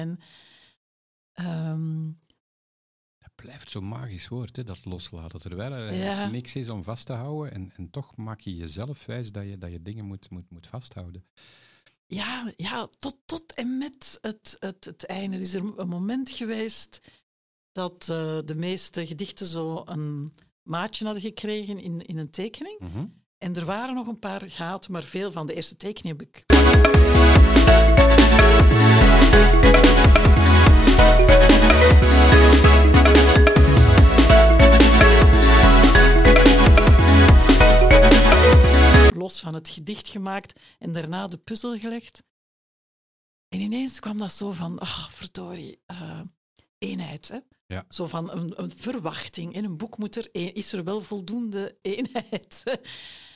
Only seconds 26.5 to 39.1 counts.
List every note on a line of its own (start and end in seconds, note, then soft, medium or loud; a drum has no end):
26.50 26.69 C#2 loud
26.50 26.71 B3 medium
26.50 26.63 C#4 medium
26.50 26.71 E4 medium
26.50 26.71 G#4 medium
26.50 26.72 G#4 medium
26.50 27.34 B4 medium
26.50 26.71 C#5 medium
26.50 27.32 D#5 medium
26.50 30.63 E5 medium
26.50 26.71 F#5 loud
26.50 28.98 C#6 medium
26.50 snare loud
26.50 closed hi-hat medium
26.73 26.78 D#4 medium
26.73 26.81 G#4 medium
26.73 kick loud
26.73 closed hi-hat medium
26.85 26.88 C#4 medium
26.85 26.91 G#4 medium
26.85 cross-stick medium
26.85 closed hi-hat medium
26.94 27.13 C#2 medium
26.94 27.13 B3 medium
26.94 27.01 E4 loud
26.94 27.13 E4 medium
26.94 27.13 G#4 medium
26.94 27.13 C#5 medium
26.94 27.13 D#5 medium
26.94 kick loud
26.94 closed hi-hat medium
27.05 27.11 G#4 medium
27.15 27.34 C#2 loud
27.15 27.33 B3 medium
27.15 27.22 E4 loud
27.15 27.33 E4 medium
27.15 27.33 G#4 medium
27.15 27.33 C#5 medium
27.15 27.33 F#5 loud
27.15 open hi-hat medium
27.35 27.65 A1 loud
27.35 27.55 A3 medium
27.35 27.46 C#4 medium
27.35 27.55 E4 medium
27.35 27.55 F#4 medium
27.35 28.99 A4 medium
27.35 27.55 C#5 medium
27.35 27.55 E5 loud
27.35 32.07 F#5 medium
27.35 kick loud
27.35 closed hi-hat medium
27.56 27.67 E4 medium
27.56 snare medium
27.56 closed hi-hat medium
27.67 27.96 A1 loud
27.67 27.78 A3 medium
27.67 27.78 E4 medium
27.67 27.78 F#4 medium
27.67 27.73 A4 loud
27.67 27.78 C#5 medium
27.67 27.84 E5 medium
27.67 27.78 F#5 loud
27.67 closed hi-hat medium
27.77 27.84 A4 medium
27.77 closed hi-hat medium
27.88 27.92 E4 loud
27.97 28.37 A1 medium
27.97 28.37 A3 medium
27.97 28.08 C#4 loud
27.97 28.37 E4 medium
27.97 28.37 F#4 medium
27.97 28.15 C#5 medium
27.97 28.37 C#5 medium
27.97 28.37 A5 loud
27.97 closed hi-hat medium
28.18 28.29 C#4 medium
28.18 snare loud
28.18 closed hi-hat medium
28.39 28.69 A1 medium
28.39 28.68 A3 medium
28.39 28.50 E4 medium
28.39 28.68 E4 medium
28.39 28.68 F#4 medium
28.39 28.56 G#4 medium
28.39 28.68 C#5 medium
28.39 28.68 E5 medium
28.39 cross-stick medium
28.39 closed hi-hat medium
28.50 28.56 A4 loud
28.50 closed hi-hat medium
28.59 28.67 A4 medium
28.59 kick loud
28.59 closed hi-hat medium
28.71 28.99 A2 medium
28.71 28.99 A3 medium
28.71 28.74 E4 loud
28.71 28.99 E4 medium
28.71 28.99 F#4 medium
28.71 28.99 C#5 medium
28.71 28.99 A5 loud
28.80 28.91 C#4 loud
28.80 open hi-hat medium
29.01 29.31 E1 loud
29.01 29.20 G#3 medium
29.01 29.12 C#4 medium
29.01 29.20 C#4 medium
29.01 29.20 F#4 medium
29.01 30.65 G#4 medium
29.01 29.20 B4 medium
29.01 29.20 E5 loud
29.01 30.65 C#6 medium
29.01 closed hi-hat medium
29.22 29.32 E4 medium
29.22 snare medium
29.22 closed hi-hat medium
29.33 29.61 E1 loud
29.33 29.44 G#3 loud
29.33 29.44 C#4 medium
29.33 29.44 F#4 medium
29.33 29.39 G#4 loud
29.33 29.49 G#4 loud
29.33 29.44 B4 medium
29.33 29.44 F#5 loud
29.33 closed hi-hat medium
29.42 29.50 G#4 medium
29.42 closed hi-hat medium
29.53 29.57 E4 loud
29.63 30.03 E1 medium
29.63 30.02 G#3 medium
29.63 29.74 C#4 loud
29.63 30.02 C#4 medium
29.63 30.02 F#4 medium
29.63 29.70 B4 medium
29.63 30.02 B4 medium
29.63 30.02 G#5 medium
29.63 closed hi-hat medium
29.74 29.80 B4 medium
29.74 cross-stick medium
29.84 29.94 C#4 medium
29.84 snare loud
29.84 closed hi-hat medium
30.04 30.34 E1 medium
30.04 30.34 G#3 medium
30.04 30.34 C#4 medium
30.04 30.15 E4 medium
30.04 30.34 F#4 medium
30.04 30.34 B4 medium
30.04 30.34 E5 medium
30.04 kick loud
30.04 closed hi-hat medium
30.16 30.22 G#4 loud
30.16 cross-stick medium
30.16 closed hi-hat medium
30.25 30.32 G#4 medium
30.25 kick loud
30.25 closed hi-hat medium
30.36 30.65 E2 loud
30.36 30.64 G#3 medium
30.36 30.64 C#4 medium
30.36 30.40 E4 loud
30.36 30.64 F#4 medium
30.36 30.64 B4 medium
30.36 30.64 G#5 loud
30.46 30.56 C#4 loud
30.46 open hi-hat loud
30.66 30.96 D#1 loud
30.66 30.86 A3 medium
30.66 30.77 D#4 medium
30.66 30.86 D#4 medium
30.66 30.86 F#4 medium
30.66 32.10 A4 medium
30.66 30.86 B4 medium
30.66 30.85 D#5 loud
30.66 32.10 D#5 medium
30.66 32.10 B5 medium
30.66 kick loud
30.66 closed hi-hat medium
30.87 30.98 F#4 medium
30.87 snare medium
30.87 closed hi-hat medium
30.98 31.27 D#1 loud
30.98 31.10 A3 loud
30.98 31.10 D#4 medium
30.98 31.10 F#4 medium
30.98 31.05 B4 loud
30.98 31.10 B4 medium
30.98 31.15 D#5 loud
30.98 31.10 F#5 loud
30.98 closed hi-hat medium
31.08 31.15 B4 medium
31.08 closed hi-hat medium
31.19 31.23 F#4 loud
31.29 31.71 D#1 loud
31.29 31.68 A3 loud
31.29 31.39 D#4 loud
31.29 31.68 D#4 medium
31.29 31.68 F#4 medium
31.29 31.68 B4 medium
31.29 31.46 C#5 loud
31.29 31.68 G#5 loud
31.29 closed hi-hat medium
31.49 31.60 D#4 medium
31.49 snare loud
31.49 closed hi-hat medium
31.70 32.00 D#2 medium
31.70 31.99 A3 medium
31.70 31.99 D#4 medium
31.70 31.99 F#4 medium
31.70 31.81 F#4 medium
31.70 31.99 B4 medium
31.70 31.99 D#5 medium
31.70 cross-stick medium
31.70 closed hi-hat medium
31.81 31.87 B4 loud
31.81 31.98 B4 medium
31.81 closed hi-hat medium
31.91 31.98 B4 medium
31.91 kick loud
31.91 closed hi-hat medium
32.02 32.30 C#2 loud
32.02 32.30 B3 medium
32.02 32.30 E4 medium
32.02 32.06 F#4 loud
32.02 32.30 G#4 medium
32.02 32.30 C#5 medium
32.02 32.30 F#5 loud
32.11 32.22 C#4 loud
32.11 33.96 B4 medium
32.11 33.96 D#5 medium
32.11 33.96 E5 medium
32.11 37.25 C#6 medium
32.11 open hi-hat loud
32.32 32.62 C#2 loud
32.32 32.51 B3 medium
32.32 32.43 C#4 medium
32.32 32.51 E4 medium
32.32 32.64 G#4 loud
32.32 32.51 G#4 medium
32.32 32.51 C#5 medium
32.32 32.51 D#5 loud
32.32 closed hi-hat medium
32.53 32.63 D#4 medium
32.53 snare medium
32.53 closed hi-hat medium
32.64 32.92 C#2 loud
32.64 32.75 B3 loud
32.64 32.75 E4 medium
32.64 32.75 G#4 medium
32.64 32.70 G#4 loud
32.64 32.75 C#5 medium
32.64 32.75 E5 loud
32.64 closed hi-hat medium
32.73 32.81 G#4 medium
32.73 closed hi-hat medium
32.85 32.88 D#4 loud
32.94 33.31 C#2 medium
32.94 33.33 B3 medium
32.94 33.05 C#4 loud
32.94 33.33 E4 medium
32.94 33.33 G#4 medium
32.94 33.33 C#5 medium
32.94 33.33 F#5 loud
32.94 closed hi-hat medium
33.05 33.34 G#4 medium
33.05 cross-stick medium
33.15 33.25 C#4 medium
33.15 snare loud
33.15 closed hi-hat medium
33.35 33.40 C#4 medium
33.35 33.43 G#4 medium
33.35 kick loud
33.35 closed hi-hat medium
33.47 33.56 G#4 loud
33.47 33.53 G#4 medium
33.47 cross-stick medium
33.47 closed hi-hat medium
33.56 33.75 C#2 medium
33.56 33.75 B3 medium
33.56 33.63 C#4 loud
33.56 33.75 E4 medium
33.56 33.75 G#4 medium
33.56 33.75 C#5 medium
33.56 33.75 D#5 loud
33.56 kick loud
33.56 closed hi-hat medium
33.56 high tom medium
33.67 33.73 C#4 medium
33.67 high tom medium
33.77 33.96 C#2 medium
33.77 33.95 B3 medium
33.77 33.87 E4 medium
33.77 33.95 E4 medium
33.77 33.95 G#4 medium
33.77 33.95 C#5 medium
33.77 33.95 F#5 loud
33.77 kick medium
33.77 open hi-hat loud
33.77 mid tom medium
33.88 mid tom medium
33.98 34.27 A1 loud
33.98 34.17 A3 medium
33.98 34.08 C#4 medium
33.98 34.17 E4 medium
33.98 34.17 F#4 medium
33.98 35.61 A4 medium
33.98 34.17 C#5 medium
33.98 34.17 E5 loud
33.98 37.25 E5 medium
33.98 38.70 F#5 medium
33.98 kick loud
33.98 closed hi-hat medium
34.18 34.29 E4 medium
34.18 snare medium
34.18 closed hi-hat medium
34.29 34.58 A1 loud
34.29 34.41 A3 loud
34.29 34.41 E4 medium
34.29 34.41 F#4 medium
34.29 34.36 A4 medium
34.29 34.41 C#5 medium
34.29 34.46 E5 medium
34.29 34.40 F#5 loud
34.29 closed hi-hat medium
34.39 34.46 A4 medium
34.39 closed hi-hat medium
34.50 34.54 E4 loud
34.60 34.99 A1 loud
34.60 34.99 A3 medium
34.60 34.70 C#4 loud
34.60 34.99 E4 medium
34.60 34.99 F#4 medium
34.60 34.77 C#5 medium
34.60 34.99 C#5 medium
34.60 34.99 A5 medium
34.60 closed hi-hat medium
34.80 34.91 C#4 medium
34.80 snare loud
34.80 closed hi-hat medium
35.01 35.31 A1 medium
35.01 35.30 A3 medium
35.01 35.30 E4 medium
35.01 35.12 E4 medium
35.01 35.30 F#4 medium
35.01 35.18 G#4 medium
35.01 35.30 C#5 medium
35.01 35.30 E5 medium
35.01 cross-stick medium
35.01 closed hi-hat medium
35.12 35.18 A4 loud
35.12 closed hi-hat medium
35.21 35.29 A4 medium
35.21 kick loud
35.21 closed hi-hat medium
35.33 35.61 A1 loud
35.33 35.61 A3 medium
35.33 35.61 E4 medium
35.33 35.37 E4 loud
35.33 35.61 F#4 medium
35.33 35.61 C#5 medium
35.33 35.61 A5 loud
35.42 35.53 C#4 loud
35.42 open hi-hat medium
35.63 35.93 E1 loud
35.63 35.82 G#3 medium
35.63 35.74 C#4 medium
35.63 35.82 C#4 medium
35.63 35.82 F#4 medium
35.63 37.27 G#4 medium
35.63 35.82 B4 medium
35.63 35.82 E5 loud
35.63 closed hi-hat medium
35.84 35.95 E4 medium
35.84 snare medium
35.84 closed hi-hat medium
35.95 36.23 E1 loud
35.95 36.06 G#3 loud
35.95 36.06 C#4 medium
35.95 36.06 F#4 medium
35.95 36.12 G#4 loud
35.95 36.01 G#4 loud
35.95 36.06 B4 medium
35.95 36.06 F#5 loud
35.95 closed hi-hat medium
36.04 36.12 G#4 medium
36.04 closed hi-hat medium
36.16 36.19 E4 loud
36.25 36.65 E1 medium
36.25 36.64 G#3 medium
36.25 36.64 C#4 medium
36.25 36.36 C#4 loud
36.25 36.64 F#4 medium
36.25 36.32 B4 medium
36.25 36.64 B4 medium
36.25 36.64 G#5 loud
36.25 closed hi-hat medium
36.36 36.42 B4 medium
36.36 cross-stick medium
36.46 36.57 C#4 medium
36.46 snare loud
36.46 closed hi-hat medium
36.66 36.96 E1 medium
36.66 36.96 G#3 medium
36.66 36.96 C#4 medium
36.66 36.77 E4 medium
36.66 36.96 F#4 medium
36.66 36.96 B4 medium
36.66 36.96 E5 medium
36.66 kick loud
36.66 closed hi-hat medium
36.78 36.84 G#4 loud
36.78 cross-stick medium
36.78 closed hi-hat medium
36.87 36.94 G#4 medium
36.87 kick loud
36.87 closed hi-hat medium
36.98 37.27 E2 loud
36.98 37.26 G#3 medium
36.98 37.26 C#4 medium
36.98 37.02 E4 loud
36.98 37.26 F#4 medium
36.98 37.26 B4 medium
36.98 37.26 G#5 loud
37.08 37.19 C#4 loud
37.08 open hi-hat medium
37.28 37.58 D#1 loud
37.28 37.47 A3 medium
37.28 37.47 D#4 medium
37.28 37.39 D#4 medium
37.28 37.47 F#4 medium
37.28 38.72 A4 medium
37.28 37.47 B4 medium
37.28 39.10 D#5 medium
37.28 38.72 B5 medium
37.28 kick loud
37.28 closed hi-hat medium
37.49 37.60 F#4 medium
37.49 snare medium
37.49 closed hi-hat medium
37.60 37.89 D#1 loud
37.60 37.71 A3 loud
37.60 37.71 D#4 medium
37.60 37.71 F#4 medium
37.60 37.71 B4 medium
37.60 37.67 B4 medium
37.60 37.77 D#5 medium
37.60 37.71 F#5 loud
37.60 closed hi-hat medium
37.70 37.77 B4 medium
37.70 closed hi-hat medium
37.81 37.85 F#4 loud
37.91 38.33 D#1 loud
37.91 38.30 A3 medium
37.91 38.30 D#4 medium
37.91 38.01 D#4 loud
37.91 38.30 F#4 medium
37.91 38.30 B4 medium
37.91 38.08 C#5 medium
37.91 38.30 G#5 loud
37.91 closed hi-hat medium
38.11 38.22 D#4 medium
38.11 snare loud
38.11 closed hi-hat medium
38.32 38.62 D#2 medium
38.32 38.61 A3 medium
38.32 38.61 D#4 medium
38.32 38.43 F#4 medium
38.32 38.61 F#4 medium
38.32 38.61 B4 medium
38.32 38.61 D#5 medium
38.32 cross-stick medium
38.32 closed hi-hat medium
38.43 38.60 B4 loud
38.43 38.49 B4 loud
38.43 closed hi-hat medium
38.53 38.60 B4 medium
38.53 kick loud
38.53 closed hi-hat medium
38.64 38.92 C#2 loud
38.64 38.92 B3 medium
38.64 38.92 E4 medium
38.64 38.68 F#4 loud
38.64 38.92 G#4 medium
38.64 38.92 C#5 medium
38.64 38.92 F#5 loud
38.73 38.84 C#4 loud
38.73 39.10 B4 medium
38.73 39.10 E5 medium
38.73 39.10 C#6 medium
38.73 open hi-hat medium
38.94 39.10 C#2 loud
38.94 39.10 B3 medium
38.94 39.05 C#4 medium
38.94 39.10 E4 medium
38.94 39.10 G#4 medium
38.94 39.10 C#5 medium
38.94 39.10 D#5 loud
38.94 closed hi-hat medium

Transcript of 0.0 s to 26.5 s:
En, ehm, blijft zo'n magisch woord, hè, dat loslaten. Terwijl er Ja. eigenlijk niks is om vast te houden. En, en toch maak je jezelf wijs dat je, dat je dingen moet, moet, moet vasthouden. Ja, ja tot, tot en met het, het, het einde. Er is er een moment geweest dat eh, de meeste gedichten zo een maatje hadden gekregen in, in een tekening. Mhm. En er waren nog een paar gaten, maar veel van de eerste tekeningen heb ik